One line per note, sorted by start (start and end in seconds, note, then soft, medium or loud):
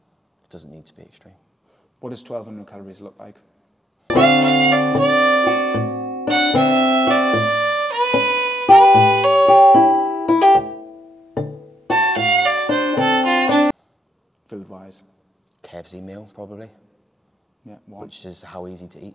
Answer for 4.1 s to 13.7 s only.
4.13 4.88 D2 medium
4.13 4.93 D3 medium
4.13 6.53 C4 medium
4.13 6.26 D4 medium
4.13 5.45 F#4 medium
4.13 4.41 F5 loud
4.43 4.73 F5 medium
4.72 4.96 D5 medium
4.95 5.69 D3 medium
4.95 5.74 D5 loud
5.46 7.06 F#4 medium
5.74 6.49 A2 medium
6.27 7.31 D4 medium
6.27 6.55 F#5 loud
6.54 7.28 D3 medium
6.54 7.31 C4 medium
6.54 7.12 E5 loud
7.07 7.31 F#4 medium
7.07 7.87 D5 medium
7.33 8.08 A2 medium
7.91 8.67 B4 loud
8.14 8.89 C#4 medium
8.69 9.47 G4 medium
8.69 9.25 B4 loud
8.94 9.69 A2 medium
9.24 9.65 C#5 loud
9.48 10.28 G4 medium
9.74 10.49 C#4 medium
9.74 10.27 E4 medium
10.28 10.41 E4 medium
10.41 10.55 G4 medium
10.55 11.30 D2 medium
11.37 12.11 D3 medium
11.90 13.71 F#4 medium
11.90 12.16 A5 medium
12.16 12.91 A2 medium
12.16 12.47 F5 medium
12.45 12.70 D5 medium
12.69 13.48 D4 medium
12.69 12.96 C5 medium
12.97 13.71 D3 medium
12.97 13.71 C4 medium
12.97 13.24 A4 medium
13.25 13.49 F4 medium
13.49 13.71 D4 medium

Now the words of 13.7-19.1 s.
food wise? KFC meal, probably, Yeah, one. which is how easy to eat.